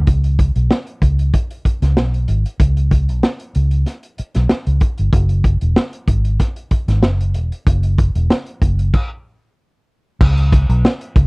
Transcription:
0.07 fingered electric bass C#2, kick, closed hi-hat
0.24 closed hi-hat
0.39 kick, closed hi-hat
0.56 fingered electric bass B1, closed hi-hat
0.71 snare
0.87 closed hi-hat
1.02 fingered electric bass C#2, kick, closed hi-hat
1.19 closed hi-hat
1.34 kick, closed hi-hat
1.51 closed hi-hat
1.65 muted fingered electric bass stroke, kick, closed hi-hat
1.82 fingered electric bass C#2, snare, closed hi-hat
1.97 fingered electric bass B1, snare
2.14 closed hi-hat
2.28 fingered electric bass G#1, closed hi-hat
2.46 closed hi-hat
2.60 fingered electric bass C#2, kick, closed hi-hat
2.77 closed hi-hat
2.91 kick, closed hi-hat
3.09 fingered electric bass B1, closed hi-hat
3.23 snare
3.40 closed hi-hat
3.55 fingered electric bass C#2, closed hi-hat
3.71 closed hi-hat
3.86 snare, closed hi-hat
4.03 closed hi-hat
4.18 muted fingered electric bass stroke, closed hi-hat
4.35 fingered electric bass B1, snare, closed hi-hat
4.49 muted fingered electric bass stroke, snare
4.67 fingered electric bass C#2, closed hi-hat
4.81 kick, closed hi-hat
4.98 fingered electric bass G1, closed hi-hat
5.13 fingered electric bass F#1, kick, closed hi-hat
5.29 closed hi-hat
5.44 kick, closed hi-hat
5.61 fingered electric bass E1, closed hi-hat
5.76 snare
5.93 closed hi-hat
6.08 fingered electric bass G#1, kick, closed hi-hat
6.25 closed hi-hat
6.40 kick, snare, closed hi-hat
6.56 closed hi-hat
6.71 muted fingered electric bass stroke, kick, closed hi-hat
6.88 fingered electric bass G#1, snare, closed hi-hat
7.03 fingered electric bass F#1, snare
7.20 closed hi-hat
7.34 fingered electric bass E1, closed hi-hat
7.52 closed hi-hat
7.67 fingered electric bass F#1, kick, closed hi-hat
7.83 closed hi-hat
7.98 kick, closed hi-hat
8.15 fingered electric bass E1, closed hi-hat
8.30 snare
8.46 closed hi-hat
8.62 fingered electric bass F#1, kick, closed hi-hat
8.79 closed hi-hat
8.94 kick, crash
10.21 fingered electric bass C#2, kick, crash
10.38 closed hi-hat
10.52 kick, closed hi-hat
10.69 fingered electric bass B1, closed hi-hat
10.85 snare
11.01 closed hi-hat
11.16 fingered electric bass C#2, kick, closed hi-hat

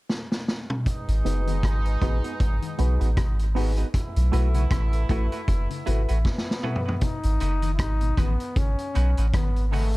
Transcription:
0.10 snare
0.32 snare
0.48 snare
0.70 mid tom
0.85 horn section G#3 B3 D#4, kick, closed hi-hat
1.08 sub bass G#1, closed hi-hat
1.24 sub bass F#1, clean electric guitar C#3 B3 D#4 F#4 B4, upright piano D#4 F#4 G#4 B4, closed hi-hat
1.46 clean electric guitar D#3 B3 D#4 F#4 B4, closed hi-hat
1.62 sub bass G#1, clean electric guitar C#3, kick, cross-stick, closed hi-hat
1.85 upright piano G#4 B4, closed hi-hat
2.01 sub bass A1, clean electric guitar B2 B3 D#4 F#4 B4, upright piano D#4 F#4 G#4 B4, kick, cross-stick, closed hi-hat
2.24 clean electric guitar B3 D#4 F#4 B4, closed hi-hat
2.40 sub bass G#1, kick, closed hi-hat
2.62 clean electric guitar D#3, closed hi-hat
2.78 sub bass B1, clean electric guitar C#3 B3 D#4 F#4 B4, upright piano D#4 F#4 G#4 B4, closed hi-hat
3.00 sub bass A1, clean electric guitar B3 D#4 F#4 B4, closed hi-hat
3.17 sub bass G#1, clean electric guitar B2, kick, cross-stick, closed hi-hat
3.39 closed hi-hat
3.55 clean electric guitar G#2 B3 D#4 F#4 B4, upright piano D#4 F#4 G#4 B4, open hi-hat
3.77 clean electric guitar B3 D#4 F#4 B4, closed hi-hat
3.94 horn section A3 B3 E4, kick, closed hi-hat
4.16 sub bass B1, closed hi-hat
4.32 sub bass B1, clean electric guitar B2 A3 E4 F#4 B4, upright piano E4 F#4 A4 B4, closed hi-hat
4.54 clean electric guitar C#3 A3 E4 F#4 B4, closed hi-hat
4.71 sub bass A1, clean electric guitar B2, kick, cross-stick, closed hi-hat
4.93 upright piano A4 B4, closed hi-hat
5.09 sub bass A1, clean electric guitar A2 A3 E4 F#4 B4, upright piano E4 F#4 A4 B4, kick, closed hi-hat
5.32 clean electric guitar A3 E4 F#4 B4, closed hi-hat
5.48 sub bass F#1, kick, closed hi-hat
5.70 clean electric guitar C#3, closed hi-hat
5.86 sub bass G#1, clean electric guitar B2 A3 E4 F#4 B4, upright piano E4 F#4 A4 B4, closed hi-hat
6.08 sub bass A1, clean electric guitar A3 E4 F#4 B4, closed hi-hat
6.25 trombone B3, kick, snare
6.38 snare
6.51 snare
6.63 clean electric guitar A3 E4 F#4 B4, upright piano E4 F#4 A4 B4, mid tom
6.76 floor tom
6.86 clean electric guitar A3 E4 F#4 B4, floor tom
7.01 clean electric guitar B2, trombone D#4, kick, closed hi-hat
7.23 sub bass G#1, closed hi-hat
7.40 sub bass F#1, clean electric guitar C#3 G#3 D#4 F#4 B4, upright piano D#4 F#4 G#4 B4, closed hi-hat
7.62 clean electric guitar D#3 G#3 D#4 F#4 B4, closed hi-hat
7.74 trombone E4
7.79 sub bass G#1, trombone D#4, kick, cross-stick, closed hi-hat
8.01 clean electric guitar B2, closed hi-hat
8.17 sub bass A1, clean electric guitar D#3 G#3 D#4 F#4 B4, trombone B3, upright piano D#4 F#4 G#4 B4, kick, cross-stick, closed hi-hat
8.39 upright piano G#4 B4, closed hi-hat
8.56 sub bass G#1, clean electric guitar C#3, trombone C#4, kick, closed hi-hat
8.79 closed hi-hat
8.94 sub bass B1, clean electric guitar B2 G#3 D#4 F#4 B4, upright piano D#4 F#4 G#4 B4, closed hi-hat
9.17 sub bass A1, clean electric guitar G#3 D#4 F#4 B4, closed hi-hat
9.29 trombone C#4
9.33 sub bass G#1, clean electric guitar D#3, trombone B3, kick, cross-stick, closed hi-hat
9.56 closed hi-hat
9.67 trombone B3
9.71 clean electric guitar C#3 G#3 D#4 F#4 B4, trombone A3, upright piano D#4 F#4 G#4 B4, open hi-hat
9.93 upright piano G#4 B4, closed hi-hat

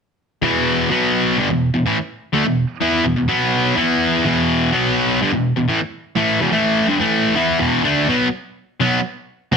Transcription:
0.42 distorted electric guitar E2 B2 E3
0.90 distorted electric guitar B2 F#3 B3
1.38 distorted electric guitar G2 D3
1.50 distorted electric guitar E2 B2
1.74 distorted electric guitar E2 B2
1.86 distorted electric guitar A2 E3
1.98 muted distorted electric guitar stroke
2.33 distorted electric guitar D3 A3
2.45 distorted electric guitar E2 B2
2.80 distorted electric guitar E3 B3 E4
3.04 distorted electric guitar E2 B2
3.16 distorted electric guitar E2 B2
3.28 distorted electric guitar B2 F#3 B3
3.76 distorted electric guitar E3 B3 E4
4.24 distorted electric guitar E2 B2 E3
4.72 distorted electric guitar B2 F#3 B3
5.21 distorted electric guitar G2 D3
5.33 distorted electric guitar E2 B2
5.56 distorted electric guitar E2 B2
5.68 distorted electric guitar A2 E3
5.80 muted distorted electric guitar stroke
6.16 distorted electric guitar A2 E3 A3
6.40 distorted electric guitar E2 B2
6.52 distorted electric guitar A2 E3 A3
6.88 distorted electric guitar G2 D3
6.99 distorted electric guitar A2 E3 A3
7.35 distorted electric guitar E3 B3 E4
7.59 distorted electric guitar E2 B2 E3
7.83 distorted electric guitar D3 A3 D4
8.08 distorted electric guitar B2 F#3 B3
8.80 distorted electric guitar B2 F#3 B3
9.52 distorted electric guitar B2 F#3 B3

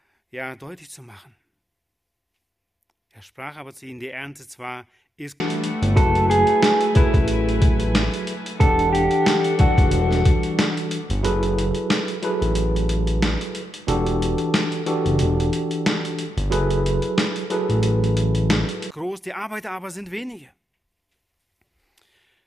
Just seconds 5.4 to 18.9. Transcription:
Already playing: tine electric piano E3 G3 D4 F#4 A4, string section E3 G3 A3 D4 F#5
5.50 closed hi-hat
5.64 closed hi-hat
5.82 analog synth bass G1, closed hi-hat
5.95 analog synth bass F#1, tine electric piano F#3 A3 E4 F#4 B4, string section F#3 E4 B4 G#5, clean electric guitar A4, kick, closed hi-hat
6.15 closed hi-hat
6.30 clean electric guitar G#4, closed hi-hat
6.47 closed hi-hat
6.63 snare, closed hi-hat
6.81 closed hi-hat
6.95 tine electric piano F#3 E4 G#4 A4 B4, clean electric guitar E4, kick, closed hi-hat
7.14 analog synth bass A1, kick, closed hi-hat
7.28 closed hi-hat
7.49 closed hi-hat
7.62 kick, closed hi-hat
7.80 closed hi-hat
7.95 snare, closed hi-hat
8.14 closed hi-hat
8.27 closed hi-hat
8.46 closed hi-hat
8.59 analog synth bass E1, tine electric piano E3 D4 G4 A4 F#5, string section E3 G3 D4 A4 F#5, clean electric guitar A4, kick, closed hi-hat
8.79 closed hi-hat
8.93 clean electric guitar G4, closed hi-hat
9.11 closed hi-hat
9.26 snare, closed hi-hat
9.44 closed hi-hat
9.58 tine electric piano E3 G3 D4 F#4 A4, clean electric guitar F#4, kick, closed hi-hat
9.78 analog synth bass F#1, kick, closed hi-hat
9.91 analog synth bass E1, closed hi-hat
10.11 snare, closed hi-hat
10.25 kick, closed hi-hat
10.43 closed hi-hat
10.59 snare, closed hi-hat
10.77 closed hi-hat
10.91 closed hi-hat
11.10 analog synth bass G1, closed hi-hat
11.23 analog synth bass F#1, tine electric piano F#3 E4 G#4 A4 B4, closed hi-hat
11.43 closed hi-hat
11.59 closed hi-hat
11.75 closed hi-hat
11.90 snare, closed hi-hat
12.08 closed hi-hat
12.22 tine electric piano F#3 E4 G#4 A4 B4, closed hi-hat
12.41 analog synth bass A1, closed hi-hat
12.55 closed hi-hat
12.76 closed hi-hat
12.89 closed hi-hat
13.07 closed hi-hat
13.22 snare, closed hi-hat
13.41 closed hi-hat
13.55 closed hi-hat
13.74 closed hi-hat
13.87 analog synth bass E1, tine electric piano E3 D4 F#4 G4 A4, closed hi-hat
14.06 closed hi-hat
14.22 closed hi-hat
14.38 closed hi-hat
14.54 snare, closed hi-hat
14.72 closed hi-hat
14.86 tine electric piano E3 D4 F#4 G4 A4, closed hi-hat
15.05 analog synth bass F#1, closed hi-hat
15.19 analog synth bass E1, closed hi-hat
15.40 closed hi-hat
15.53 closed hi-hat
15.71 closed hi-hat
15.86 snare, closed hi-hat
16.05 closed hi-hat
16.19 closed hi-hat
16.37 analog synth bass G1, closed hi-hat
16.50 analog synth bass F#1, tine electric piano F#3 E4 G#4 A4 B4, closed hi-hat
16.70 closed hi-hat
16.86 closed hi-hat
17.02 closed hi-hat
17.18 snare, closed hi-hat
17.36 closed hi-hat
17.50 tine electric piano F#3 E4 G#4 A4 B4, closed hi-hat
17.69 analog synth bass A1, closed hi-hat
17.83 closed hi-hat
18.04 closed hi-hat
18.17 closed hi-hat
18.35 closed hi-hat
18.50 snare, closed hi-hat
18.69 closed hi-hat
18.82 closed hi-hat

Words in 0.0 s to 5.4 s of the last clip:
ja deutlich zu machen. Er sprach aber zu ihnen, die Ernte zwar ist